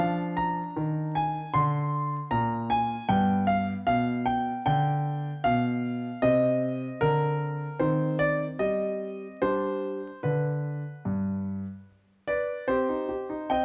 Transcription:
grand piano
Already playing: F3 D4 F5
0.37 A#5
0.76 D#3
1.15 G#5
1.54 D3 C6
2.31 A#2 A#5
2.70 G#5
3.09 G2 B3 G5
3.47 F5
3.87 B2 F5
4.26 G5
4.66 D3 G5
5.44 B2 F5
6.22 C3 C4 D#5
7.01 D3 A#4
7.79 D#3 C4 C5
8.19 D5
8.59 G3 D#5
9.42 G3 D4 G4 C5
10.23 D3 B4
11.05 G2
12.27 B4 D5
12.68 C4 G4 C5
12.89 D#4
13.09 G4
13.29 D#4
13.50 C4 D#5 G5

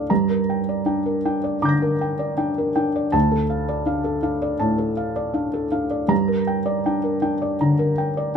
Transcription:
felt piano
Already playing: A2 D4 A4 D5 F5 A5
0.10 G2 A#5
0.29 A#4
0.50 G5
0.69 D5
0.86 D4 G5
1.06 A#4
1.25 D4 G5
1.44 D5
1.62 D3 A#5 D6 G6
1.69 A#6
1.82 A#4
2.01 G5
2.19 D5
2.38 D4 G5
2.58 A#4
2.76 D4 G5
2.96 D5
3.12 D2 A5
3.32 A4
3.50 F5
3.69 D5
3.86 D4 F5
4.04 A4
4.23 D4 F5
4.42 D5
4.60 A2 A5
4.78 A4
4.97 F5
5.16 D5
5.34 D4 F5
5.54 A4
5.72 D4 F5
5.90 D5
6.08 G2 A#5
6.28 A#4
6.47 G5
6.66 D5
6.86 D4 G5
7.04 A#4
7.22 D4 G5
7.42 D5
7.61 D3 A#5
7.79 A#4
7.98 G5
8.17 D5

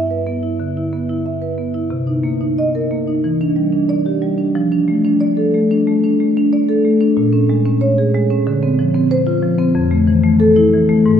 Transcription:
marimba
Already playing: G2 E5
0.11 B4
0.27 B3
0.43 E4
0.60 D3
0.77 E4
0.93 B3
1.09 E4
1.26 E5
1.42 B4
1.58 B3
1.74 E4
1.90 C3
2.07 D#4
2.23 A#3
2.41 D#4
2.58 D#5
2.75 A#4
2.91 A#3
3.08 D#4
3.24 E3
3.41 D4
3.56 G3
3.72 D4
3.89 D5
4.06 G4
4.22 G3
4.38 D4
4.55 F3
4.72 D4
4.88 A3
5.04 D4
5.21 D5
5.37 A4
5.54 A3
5.71 D4
5.87 A3
6.04 D4
6.20 A3
6.37 D4
6.53 D5
6.69 A4
6.85 A3
7.01 D4
7.17 A#2
7.33 C#4
7.50 G#3
7.66 C#4
7.81 C#5
7.98 G#4
8.15 G#3
8.30 C#4
8.47 D3
8.63 C4
8.79 F3
8.94 C4
9.11 C5
9.27 F4
9.43 F3
9.59 C4
9.75 F2
9.91 A3
10.07 E3
10.24 A3
10.40 A4
10.56 E4
10.73 E3
10.89 A3
11.06 G#2

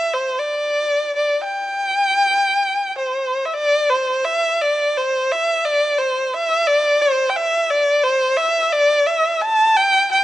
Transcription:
erhu
Already playing: E5
0.14 C5
0.39 D5
1.16 D5
1.44 G5
2.98 C5
3.45 E5
3.53 D5
3.90 C5
4.25 E5
4.61 D5
4.97 C5
5.31 E5
5.65 D5
5.98 C5
6.34 E5
6.67 D5
7.02 C5
7.29 G5
7.36 E5
7.70 D5
8.03 C5
8.37 E5
8.72 D5
9.06 E5
9.41 A5
9.77 G5
10.11 G5

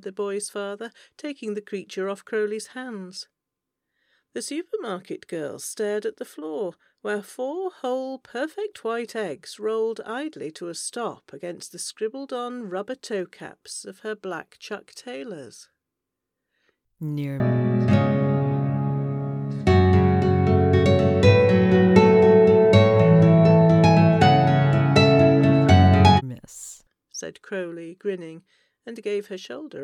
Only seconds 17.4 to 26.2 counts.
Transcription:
nylon-string guitar
Already playing: B2 G#3 F#4 D5
17.88 C#3 G#3 F4
17.93 C#5
19.67 F#2 F#4
19.93 C#3
20.22 F#4
20.47 A3
20.73 F#4
20.86 C#5
20.99 A3
21.23 A2 B4
21.49 F#3
21.72 F#4
21.96 A3 A4
22.22 F#4
22.47 A3
22.73 A2 C#5
22.99 E3
23.22 E4
23.45 A4
23.69 E4
23.84 G#5
23.97 A3
24.21 C#3 F#5
24.47 C#4
24.73 E4
24.96 A4 E5
25.19 E4
25.43 A3
25.68 F#2 F#5
25.93 C#3
26.05 G#5
26.17 F#4

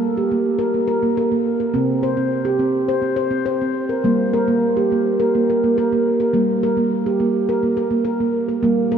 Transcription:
handpan
Already playing: G3 A#3
0.17 G4
0.32 A#3
0.59 A#4
0.74 A#3
0.88 A#4
1.03 A#3
1.17 A#4
1.32 A#3
1.60 A#4
1.74 C3 C4
2.03 C5
2.17 C4
2.45 G4
2.59 C4
2.88 C5
3.02 C4
3.16 C5
3.31 C4
3.46 C5
3.61 C4
3.89 A#4
4.04 G3 A#3
4.33 A#4
4.48 A#3
4.77 G4
4.92 A#3
5.20 A#4
5.35 A#3
5.50 A#4
5.64 A#3
5.78 A#4
5.93 A#3
6.20 A#4
6.33 G3 A#3
6.63 A#4
6.77 A#3
7.06 G4
7.20 A#3
7.49 A#4
7.63 A#3
7.77 A#4
7.91 A#3
8.05 A#4
8.20 A#3
8.49 A#4
8.63 G3 A#3
8.92 A#4

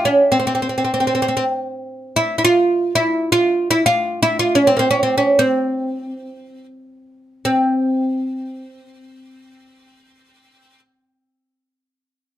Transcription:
oud
0.05 C#4
0.32 C4
0.40 C4
0.47 C4
0.55 C4
0.62 C4
0.69 C4
0.78 C4
0.85 C4
0.94 C4
1.00 C4
1.07 C4
1.15 C4
1.22 C4
1.28 C4
1.37 C4
2.16 E4
2.38 E4
2.45 F4
2.95 E4
3.32 F4
3.71 E4
3.86 F4
4.23 E4
4.39 F4
4.55 C#4
4.67 C4
4.77 A#3 C4
4.91 C#4
5.03 C4
5.18 C#4
5.39 C4
7.45 C4

